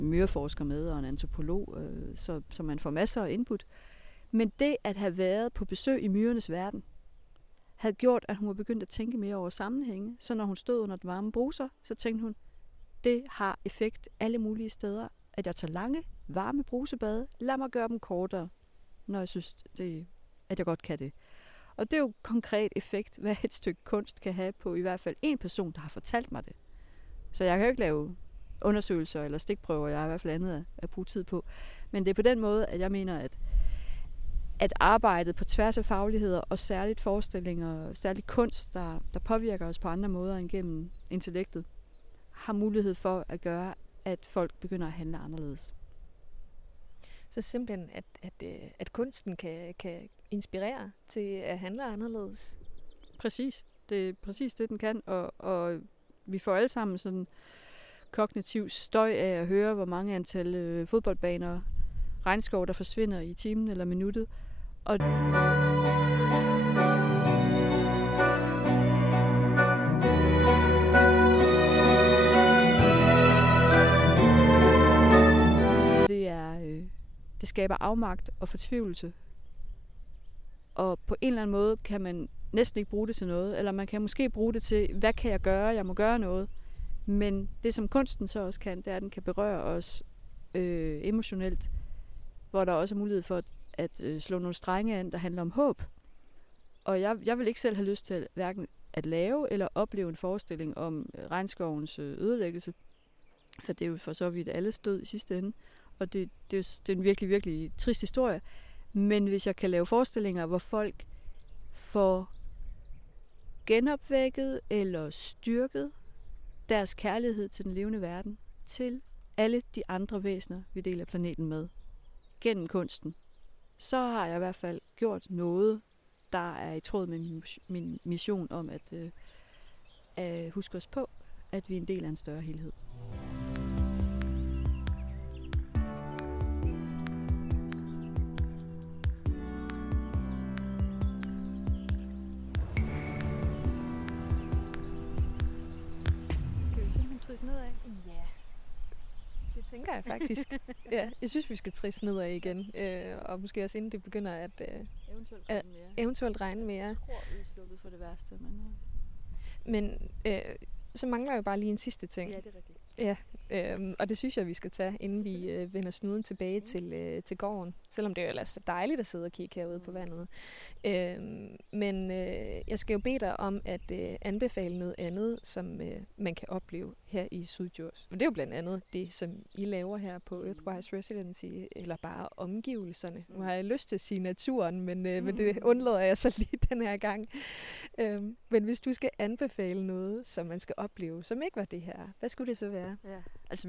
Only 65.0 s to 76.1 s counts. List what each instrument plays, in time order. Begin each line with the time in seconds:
Already playing: double bass section D2, cello section D3, harp D3 F#3 D4 F#4 B4, french horn section F#3 D4, viola section D4, trumpet section B4, violin section D5
65.32 bassoon F#3, violin section D4 F#4 B5, viola section B4, oboe D5, flute section F#6
65.82 double bass section D2, cello section D3, violin section D4 F#4
66.31 violin section D4 F#4
66.76 bassoon F#3, violin section D4 F#4 G5, viola section G4, oboe D5, flute section F#6
67.08 harp B2
67.12 harp F#3
67.17 harp D4
67.21 viola section F#4, harp B4
67.25 double bass section B1, timpani B2, cello section B2, violin section D4 F#4 F#5
67.71 violin section D4 F#4
68.17 bassoon F#3, violin section D4 F#4 E5, viola section E4, oboe D5, flute section F#6
68.63 double bass section B1, cello section B2, viola section D4, violin section D4 F#4 D5
69.12 violin section D4 F#4
69.56 bassoon F#3, violin section D4 F#4, oboe D5, flute section F#6
69.86 harp D#3
69.90 harp F#3
69.94 harp F#4
69.99 double bass section D#2, cello section D#2, french horn section F#3 F#4, violin section B3 F#4 B5, harp B4, trumpet section B4, viola section B4
70.46 violin section B3 F#4
70.91 bassoon F#3, violin section B3 F#4 B5, viola section B4, oboe B4, flute section F#6
71.38 cello section D#2, double bass section D#2, violin section B3 F#4 D#6, viola section D#5
71.85 violin section B3 F#4
72.32 bassoon F#3, violin section B3 F#4 F#6, oboe B4, viola section F#5, flute section F#6
72.62 harp E3
72.67 harp G3
72.71 harp E4
72.76 timpani E2, cello section E2, violin section B3 G4, harp B4, viola section E5
72.80 double bass section E1, french horn section G3 E4, violin section E6
73.27 violin section B3 G4
73.70 bassoon E3, violin section B3 G4 D6, oboe B4, viola section D5, flute section G6
74.00 harp D#3
74.04 harp F#3
74.09 harp F#4
74.13 double bass section D#2, cello section D#2, violin section A3 F#4, french horn section D#4, harp A4, viola section C5
74.17 french horn section F#3, trumpet section A4, violin section C6
74.62 violin section A3 F#4
75.10 bassoon F#3, violin section A3 F#4 A5, viola section A4, oboe D#5, flute section A6
75.42 harp E3
75.46 harp G3
75.51 harp E4
75.55 double bass section E1, violin section B3 E4 G5, viola section G4, harp B4
75.59 cello section E2, french horn section E3 E4, trumpet section B4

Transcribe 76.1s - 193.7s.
det er øh, det skaber afmagt og fortvivlelse. Og på en eller anden måde kan man næsten ikke bruge det til noget, eller man kan måske bruge det til, hvad kan jeg gøre? Jeg må gøre noget. Men det, som kunsten så også kan, det er, at den kan berøre os øh, emotionelt, hvor der også er mulighed for at, at øh, slå nogle strenge an, der handler om håb. Og jeg, jeg vil ikke selv have lyst til hverken at lave eller opleve en forestilling om øh, regnskovens øh, ødelæggelse. For det er jo for så vidt alles død i sidste ende. Og det, det, er, det er en virkelig, virkelig trist historie. Men hvis jeg kan lave forestillinger, hvor folk får genopvækket eller styrket deres kærlighed til den levende verden, til alle de andre væsener, vi deler planeten med, gennem kunsten, så har jeg i hvert fald gjort noget, der er i tråd med min, min mission om at, øh, huske os på, at vi er en del af en større helhed. Trisse nedad? Ja, det tænker jeg faktisk. ja, jeg synes, vi skal trisse nedad igen. Øh, og måske også inden det begynder at... Øh, eventuelt regne mere. Eventuelt regne mere. Jeg tror, vi er sluppet for det værste. Men, øh. men øh, så mangler jo bare lige en sidste ting. Ja, det er rigtigt. Ja, øhm, og det synes jeg, vi skal tage, inden vi øh, vender snuden tilbage mm. til, øh, til gården. Selvom det er jo ellers dejligt at sidde og kigge herude på vandet. Øhm, men øh, jeg skal jo bede dig om at øh, anbefale noget andet, som øh, man kan opleve her i Sydjurs. Og det er jo blandt andet det, som I laver her på Earthwise Residency, eller bare omgivelserne. Nu har jeg lyst til at sige naturen, men, øh, men det undlader jeg så lige den her gang. Øhm, men hvis du skal anbefale noget, som man skal opleve, som ikke var det her, hvad skulle det så være? Ja. Altså,